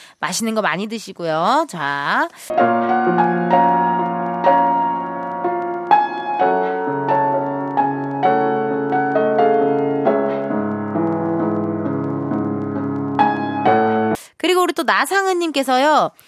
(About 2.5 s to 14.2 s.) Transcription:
Already playing: A#3 F4 C5 C#5 D#5 F5 F#5
2.58 A#2 A#4 C#5 F5
2.89 F#5
3.06 F3
3.18 G#5
3.50 C#4 C#5 F5 A#5
3.99 F4
4.44 C#4 C#5 F5 A#5
5.44 F4
5.91 G#5
6.39 F#2 A4 C#5 F#5
6.87 C#3
7.09 C#5 A5
7.34 C#4
7.77 C#3 G#5
8.23 A3 A4 C#5 F#5
8.71 C#3
8.92 F#5
9.15 A3 D#5
9.38 G#4 A4 F5
9.61 C#3
10.05 C#2 G#4 C#5 E5
10.50 G#2
10.95 E3
11.39 G#2
11.85 C#3
12.31 G#2
12.75 C#3
13.19 G#2 G#5
13.65 A2 A4 C#5 F#5
14.11 E3

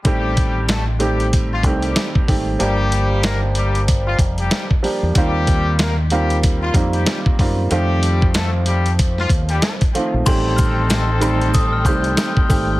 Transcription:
0.05 A1 D#3 G3 A3 C4 G4, kick, closed hi-hat
0.37 kick, closed hi-hat
0.69 A3 A4, snare, closed hi-hat
0.99 D#3 G3 A3 C4 G4, closed hi-hat
1.20 closed hi-hat
1.33 kick, closed hi-hat
1.52 F4
1.63 C2 D#3 G3 A3 C4 G4, kick, closed hi-hat
1.82 G3 G4, closed hi-hat
1.96 snare, closed hi-hat
2.15 kick
2.27 G#1 D#3 G3 A3 C4 G4, kick, open hi-hat
2.59 G1 F3 G3 A#3 D4 G4, closed hi-hat
2.92 closed hi-hat
3.23 A#3 A#4, snare, closed hi-hat
3.55 G3 G4, closed hi-hat
3.75 closed hi-hat
3.88 kick, closed hi-hat
4.07 F4
4.19 F1, kick, closed hi-hat
4.38 G3 G4, closed hi-hat
4.51 snare, closed hi-hat
4.71 kick
4.82 F3 G3 A#3 D4 G4, open hi-hat
5.03 E2
5.15 D#2 D#3 G3 A#3 C4 F4 G4, kick, closed hi-hat
5.47 kick, closed hi-hat
5.79 A#3 A#4, snare, closed hi-hat
6.10 D#3 G3 A#3 C4 F4 G4, closed hi-hat
6.30 closed hi-hat
6.43 kick, closed hi-hat
6.62 F4
6.74 F2 D#3 G3 A#3 C4 F4, kick, closed hi-hat
6.93 G3 G4, closed hi-hat
7.06 snare, closed hi-hat
7.26 kick
7.39 F#2 D#3 G3 A#3 C4 F4, kick, open hi-hat
7.70 F2 D#3 F3 G3 A3 C4 F4 G4, closed hi-hat
8.03 closed hi-hat
8.22 kick
8.34 A3 A4, snare, closed hi-hat
8.65 G3 G4, closed hi-hat
8.86 closed hi-hat
8.99 kick, closed hi-hat
9.18 F4, snare
9.29 D#2, kick, closed hi-hat
9.49 G3 G4, closed hi-hat
9.62 snare, closed hi-hat
9.81 kick, closed hi-hat
9.94 D#3 F3 A3 C4 F4, closed hi-hat
10.14 A#1
10.26 A1 D#3 G3 A3 C4 D#4 G4 A4 C5 G5 C6, kick, closed hi-hat, crash, maracas
10.56 F6, kick, closed hi-hat, maracas
10.90 snare, closed hi-hat, maracas
11.20 D#3 G3 A3 C4 G4, closed hi-hat, high woodblock, maracas
11.41 closed hi-hat
11.54 D#6, kick, closed hi-hat, maracas
11.73 F6
11.85 C2 D#3 G3 A3 C4 G4 G6, kick, closed hi-hat, maracas
12.04 closed hi-hat
12.17 snare, closed hi-hat, maracas
12.37 kick
12.49 G#1 D#3 G3 A3 C4 G4, kick, open hi-hat, maracas

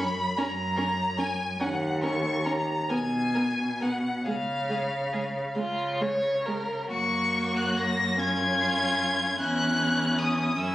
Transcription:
Already playing: F#2
0.00 B5
0.37 F#2 C#4 A#4 A#5
0.76 C#4 A#4
1.17 C#4 A#4 G#5
1.60 D#2 C#4 A#4 F#5
2.02 C#4 A#4 C#6
2.45 C#4 A#4 A#5
2.89 B2 B3 A#4 G#5
3.34 B3 A#4
3.80 B3 A#4 F#5
4.25 C#3 G#3 G#4 F5
4.69 G#3 G#4
5.13 G#3 G#4
5.55 C#3 G#3 F4
6.01 G#3 C#5
6.46 G#3 A#4
6.91 F#2 A#3 F#4 C#6
7.56 F#6
7.77 A#6
8.18 C#4 F4 G#6
9.39 E2 C#4 E4 F#6
10.19 D#6
10.57 F#2 C#4 E4 E6

